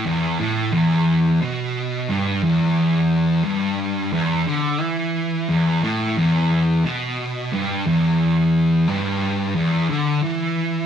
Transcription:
\new Staff \with { instrumentName = "Distorted electric guitar" } { \clef bass \time 4/4 \key e \minor \tempo 4 = 88 e,8 a,8 e,4 b,4 g,8 e,8~ | e,4 g,4 e,8 d8 e4 | e,8 a,8 e,4 b,4 g,8 e,8~ | e,4 g,4 e,8 d8 e4 | }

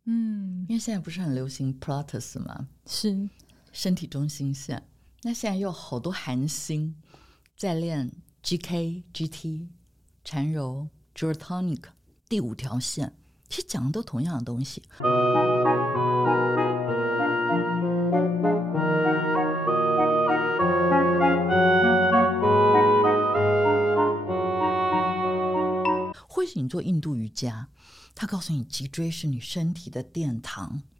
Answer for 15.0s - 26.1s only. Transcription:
<<
  \new Staff \with { instrumentName = "Xylophone" } { \time 6/8 \key ees \minor \tempo 4. = 65 r2. | r2. | r2. | r2. |
r2. | r2 r8 ces'''8 | }
  \new Staff \with { instrumentName = "Flute" } { \time 6/8 \key ees \minor r8 aes''8 aes''8 r8 aes''8 aes''8 | r8 f''8 f''8 r8 f''8 f''8 | r8 ges''8 ges''8 r8 ges''8 ges''8 | r8 aes''8 aes''8 r8 ges''8 ges''8 |
r8 ges''8 ges''8 r8 bes''8 bes''8 | r8 bes''8 bes''8 r8 bes''8 bes''8 | }
  \new Staff \with { instrumentName = "Cor anglais" } { \time 6/8 \key ees \minor ees''4 des''8 ces''8 bes'8 aes'8 | bes'4. r4. | bes'4 des''8 ees''4 bes'8 | des''4 f''8 ges''4 des''8 |
ces''4 ees''8 f''4 f'8 | ges'2~ ges'8 r8 | }
  \new Staff \with { instrumentName = "Harp" } { \time 6/8 \key ees \minor ces8 aes8 <aes' ces''>8 ces8 aes8 <f' ees''>8 | bes,8 f'8 f8 f'8 d''8 f'8 | ees8 ges'8 ees'8 ges'8 ees''8 ges'8 | f,8 aes8 <aes' des''>8 ges,8 bes8 <ges' des''>8 |
aes,8 ees'8 <ges' ces''>8 aes,8 d'8 <f' bes'>8 | ges,8 ees'8 ges8 ees'8 bes'8 ees'8 | }
  \new Staff \with { instrumentName = "Clarinet" } { \time 6/8 \key ees \minor r8 ees'8 ees'8 r8 ees'8 ees'8 | r8 d'8 d'8 r8 d'8 d'8 | r8 ees'8 ees'8 r8 ees'8 ees'8 | r8 des'8 des'8 r8 bes8 bes8 |
r8 ees'8 ees'8 r8 d'8 d'8 | r8 ees'8 ees'8 r8 ees'8 ees'8 | }
  \new Staff \with { instrumentName = "Bassoon" } { \clef bass \time 6/8 \key ees \minor ces4. ces4. | bes,4. f8 ges8 aes8 | ees4. bes,4. | f4. ges4. |
aes4. aes4. | ges4. ges4. | }
>>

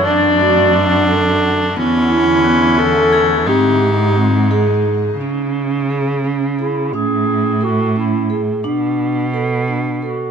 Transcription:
<<
  \new Staff \with { instrumentName = "Crotales" } { \time 5/8 \key cis \phrygian \tempo 4 = 87 <cis''' e''' gis''' a'''>4 r4. | r4 fis'''4 gis'''8~ | gis'''8 r2 | r2 r8 |
r2 r8 | r2 r8 | }
  \new Staff \with { instrumentName = "Clarinet" } { \time 5/8 \key cis \phrygian d''2 r8 | e'4. a'4 | g'4. r4 | r2 e'8 |
gis'4 fis'8 e'8. r16 | r2 fis'8 | }
  \new Staff \with { instrumentName = "Vibraphone" } { \time 5/8 \key cis \phrygian d'8 fis'8 d'8 a'4 | b8 e'8 b8 a'4 | bis8 g'8 bis8 gis'4 | cis'4 gis'8 cis'8 gis'8 |
cis'4 a'8 cis'8 gis'8 | d'4 a'8 d'8 a'8 | }
  \new Staff \with { instrumentName = "Viola" } { \time 5/8 \key cis \phrygian d'2~ d'8 | cis'2~ cis'8 | dis'2 r8 | r2 r8 |
r2 r8 | r2 r8 | }
  \new Staff \with { instrumentName = "Ambient pad" } { \time 5/8 \key cis \phrygian << { <d' fis'>2~ <d' fis'>8 | <a e'>2~ <a e'>8 | <gis dis'>2~ <gis dis'>8 | r2 r8 |
r2 r8 | r2 r8 | } \\ { d2~ d8~ | d2~ d8 | bis,2~ bis,8 | r2 r8 |
r2 r8 | r2 r8 | } >> }
  \new Staff \with { instrumentName = "Cello" } { \clef bass \time 5/8 \key cis \phrygian fis,2~ fis,8 | e,2~ e,8 | gis,2~ gis,8 | cis2~ cis8 |
a,2~ a,8 | b,2~ b,8 | }
>>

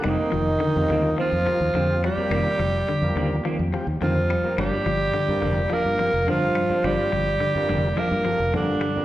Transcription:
<<
  \new Staff \with { instrumentName = "Tenor saxophone" } { \time 4/4 \key g \minor \tempo 4 = 106 ees'2 f'4. g'8~ | g'2~ g'8 r8 f'4 | g'2 bes'4 f'4 | g'2 bes'4 d'4 | }
  \new Staff \with { instrumentName = "Transistor combo organ" } { \time 4/4 \key g \minor r4 r16 <g c' f' bes'>8 r8. <g c' f' bes'>16 r16 <g c' f' g'>16 r8 <g c' f' bes'>16~ | <g c' f' bes'>8 r8. <g c' f' bes'>8 r8. <g c' f' g'>16 r16 <g c' f' bes'>16 r8 <g c' f' bes'>16 | r4 r16 <g c' f' bes'>8 r8. <g c' f' bes'>16 r16 <g c' f' bes'>16 r8 <g c' f' c''>16~ | <g c' f' c''>8 r8. <g c' f' bes'>8 r8. <g c' f' a'>16 r16 <g c' f' bes'>16 r8 <g c' f' bes'>16 | }
  \new Staff \with { instrumentName = "Clean electric guitar" } { \time 4/4 \key g \minor <ees bes c'>16 <bes c'>16 r4 <ees bes c'>16 r16 <ees bes c'>16 r8. <bes c'>16 r8 <bes c'>16 | <ees bes c'>16 c'16 r4 <ees bes c'>16 r16 <ees bes c'>16 r8. <ees bes c'>16 r8 <bes c'>16 | <f bes d'>16 d'16 r4 <f bes d'>16 r16 <f bes d'>16 r8. <f d'>16 r8 <bes d'>16 | <f bes d'>16 <bes d'>16 r4 <f bes d'>16 r16 <f bes d'>16 r8. <f bes>16 r8 <bes d'>16 | }
  \new Staff \with { instrumentName = "Bassoon" } { \clef bass \time 4/4 \key g \minor ees2 f4. g8~ | g2~ g8 r8 f4 | g2 bes4 f4 | g2 bes4 d4 | }
  \new Staff \with { instrumentName = "Clean electric guitar" } { \clef bass \time 4/4 \key g \minor g8 f8 d8 d8 f8 f8 d8 g8 | bes8 f8 d8 d8 f8 f8 d8 g8 | g8 f8 d8 d8 f8 f8 d8 g8 | g8 f8 d8 d8 f8 f8 d8 g8 | }
  \new Staff \with { instrumentName = "Fingered electric bass" } { \clef bass \time 4/4 \key g \minor f,,16 r16 f,,8 r16 f,16 ees,8 r16 f,16 r16 ees,16 f,8. r16 | f,,16 r16 f,,8 r16 f,16 ees,8 r16 f,16 r16 ees,16 f,8. r16 | g,,16 r16 g,,8 r16 g,16 f,,8 r16 g,16 r16 f,,16 g,8. r16 | g,,16 r16 g,,8 r16 g,16 f,,8 r16 g,16 r16 f,,16 g,8. r16 | }
>>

